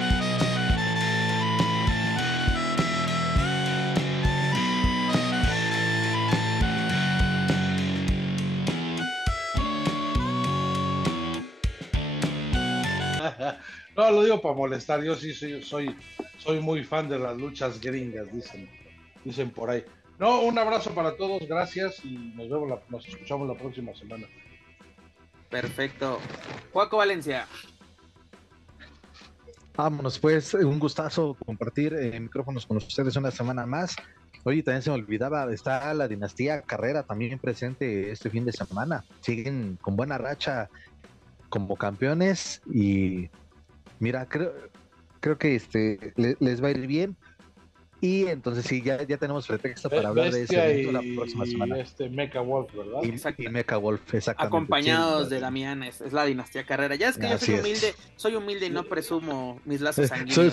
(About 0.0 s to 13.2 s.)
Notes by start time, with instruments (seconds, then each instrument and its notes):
Already playing: distorted electric guitar B2 F#3 B3
0.00 harmonica F#5
0.10 kick, crash
0.21 harmonica D#5
0.38 harmonica D#5, snare, crash
0.57 harmonica F#5
0.69 distorted electric guitar A2 E3, kick, crash
0.74 distorted electric guitar A3, harmonica A5
0.87 snare
0.95 harmonica A5
1.00 crash
1.29 crash
1.43 harmonica B5
1.59 snare, crash
1.87 distorted electric guitar E3 A3, harmonica A5, kick, crash
1.92 distorted electric guitar A2
2.04 snare
2.17 distorted electric guitar E2 B2, harmonica F#5, crash
2.22 distorted electric guitar E3
2.38 harmonica F#5
2.48 kick, crash
2.56 harmonica E5
2.76 harmonica E5, snare, crash
3.07 harmonica E5, crash
3.36 distorted electric guitar F#2 C#3, harmonica F#5, kick, crash
3.41 distorted electric guitar F#3
3.66 crash
3.96 snare, crash
4.22 harmonica A5, kick, crash
4.42 snare
4.54 distorted electric guitar B2 F#3, harmonica B5, crash
4.60 distorted electric guitar B3
4.84 kick, crash
5.11 harmonica D#5, snare, crash
5.32 harmonica F#5
5.42 distorted electric guitar A2 E3, kick, crash
5.48 distorted electric guitar A3
5.52 harmonica A5
5.71 harmonica A5, crash
6.03 crash
6.15 harmonica B5
6.30 harmonica A5, snare, crash
6.60 distorted electric guitar E3 A3, harmonica F#5, kick, crash
6.66 distorted electric guitar A2
6.77 snare
6.89 distorted electric guitar F#2, crash
6.93 distorted electric guitar C#3 F#3
7.19 kick, crash
7.48 snare, crash
7.78 crash
7.94 snare
8.08 distorted electric guitar F#2 C#3 F#3, kick, ride
8.38 ride
8.67 distorted electric guitar E3 B3 E4, snare, ride
8.97 harmonica F#5, ride
9.26 harmonica E5, kick, ride
9.55 distorted electric guitar D3 A3 D4, harmonica C#5, kick, ride
9.85 snare, ride
10.15 distorted electric guitar B2 F#3 B3, kick, ride
10.20 harmonica C#5
10.44 distorted electric guitar F#2 C#3 F#3, ride
10.75 ride
11.05 distorted electric guitar E3 B3 E4, snare, ride
11.34 ride
11.64 kick, ride
11.81 snare
11.93 distorted electric guitar D3 A3 D4, kick, ride
12.22 snare, ride
12.53 distorted electric guitar B2 F#3 B3, harmonica F#5, kick, ride
12.83 distorted electric guitar F#2 C#3 F#3, harmonica A5, ride
13.00 harmonica F#5
13.13 ride